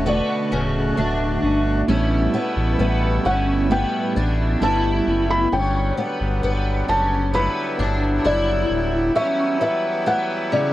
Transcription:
Already playing: E1 B2 A3 F#4 F#5
0.05 D3 A3 B3 F#4 D5
0.51 D1 C#3 F#4
0.55 A3
0.96 D1 D3 A3 D4 E5
1.00 F#4
1.42 G1 C#4 F#4
1.46 A3
1.88 A1 A2 B2 G3 B3 C#4 E4
2.33 B3 C#4 E4
2.38 B3
2.57 A1
2.78 A1 G3 B3 C#4
2.83 E4
3.24 G1 C#4 E4 F#5
3.29 B3
3.69 A2 G3 B3 C#4 E4 G5
4.15 A1 C#4 D4 E4
4.19 B3
4.60 G1 G3 B3 C#4 E4 A5
4.65 E4
5.06 F#1 C#4 E4
5.10 B3
5.31 B5
5.52 G1 D3 F#3 G3 C#4 G5
5.98 B3
6.21 G1
6.43 G1 B3
6.88 F#1 C#4 A5
7.34 B3 E4 B5
7.79 G1 D4
8.24 F#1 E4 D5
8.70 D1
9.14 E3 F#3 C#4 E4 E5
9.61 B3 E5
10.06 B3 F#5
10.52 C#3 D5

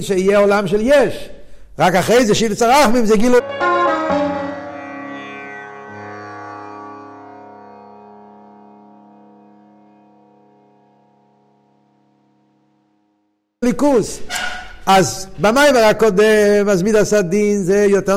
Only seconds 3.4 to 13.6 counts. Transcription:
Already playing: C#2 C#3
3.40 G#2
3.49 C#5
3.60 F4, tabla na
3.74 C#5
3.84 C#3 D#4, tabla na
4.10 G#2 C#4, tabla na, tabla ge
4.54 C#3
4.99 C#3
5.43 C#2
5.88 G#2

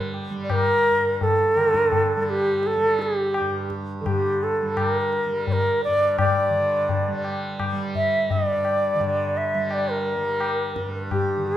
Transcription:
Already playing: G2 D3 G3 A#4
0.14 tabla na
0.30 G3
0.43 D5
0.50 A#4, tabla na, tabla ge
0.91 G2
1.21 A4, tabla tin, tabla ge
1.55 D3, tabla na
1.74 tabla ke
1.92 tabla tin, tabla ge
2.17 G3
2.22 A4
2.30 G4
2.63 A4, tabla te
2.77 G3
2.99 G4, tabla te
3.34 tabla na
3.40 G2
3.70 tabla ke
4.01 D3 A4
4.06 G4, tabla na, tabla ge
4.43 A4
4.62 G3
4.77 A4, tabla na, tabla ge
4.89 A#4
5.12 tabla te
5.26 G3
5.47 D5, tabla tin, tabla ge
5.53 A#4
5.84 G2 D5
6.19 D5, tabla na, tabla ge
6.49 D3
6.89 tabla tin, tabla ge
7.08 G3
7.24 tabla na
7.60 tabla na, tabla ge
7.73 G3
7.95 E5, tabla ge
8.30 D#5, tabla tin, tabla ge
8.34 G2
8.47 D5
8.65 tabla na
8.94 D3
9.00 tabla tin, tabla ge
9.37 E5
9.54 G3
9.71 D5, tabla na
9.91 A#4
10.16 G3
10.40 tabla na
10.76 G2, tabla ke
11.11 G4, tabla na, tabla ge
11.37 D3
11.47 A4

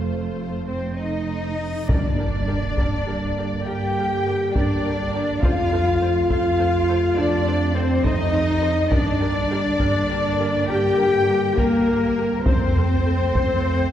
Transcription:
Already playing: F1 F2 C3 A3 F4 A4 C5, reverse cymbal
0.68 C4 C5
0.98 D#4 D#5
1.88 G2 D3 A#3 D4 G4 A#4 D5, taiko, sub drop
2.19 G4 A#4
2.47 G4 A#4
2.77 G2 G4 A#4, taiko
3.06 G4 A#4
3.37 G4 A#4
3.66 G2 G4 A#4 G5
3.98 G4 A#4
4.27 G4 A#4
4.54 G2 D4 G4 A#4 D5, taiko
4.85 G4 A#4
5.14 G4 A#4
5.42 F2 C3 A3 F4 A4 C5 F5, taiko
5.73 A4 C5
6.01 A4 C5
6.29 F2 F4 A4 C5 F5, taiko
6.59 A4 C5
6.89 A4 C5
7.16 F2 D4 A4 C5 D5
7.47 A4 C5
7.75 C4 A4 C5
8.04 F2 D#4 A4 C5 D#5, taiko
8.33 A4 C5
8.61 A4 C5
8.91 G2 D3 A#3 D4 G4 A#4 D5, taiko
9.20 G4 A#4
9.51 G4 A#4
9.79 G2 G4 A#4, taiko
10.09 G4 A#4
10.40 G4 A#4
10.68 G2 G4 A#4 G5
10.98 G4 A#4
11.29 G4 A#4
11.57 G2 A#3 G4 A#4, taiko
11.87 G4 A#4
12.17 G4 A#4
12.44 F2 F3 A3 C4 A4 C5, taiko
12.76 A4 C5, taiko low
13.06 A4 C5
13.35 F2 A4 C5, taiko
13.65 A4 C5

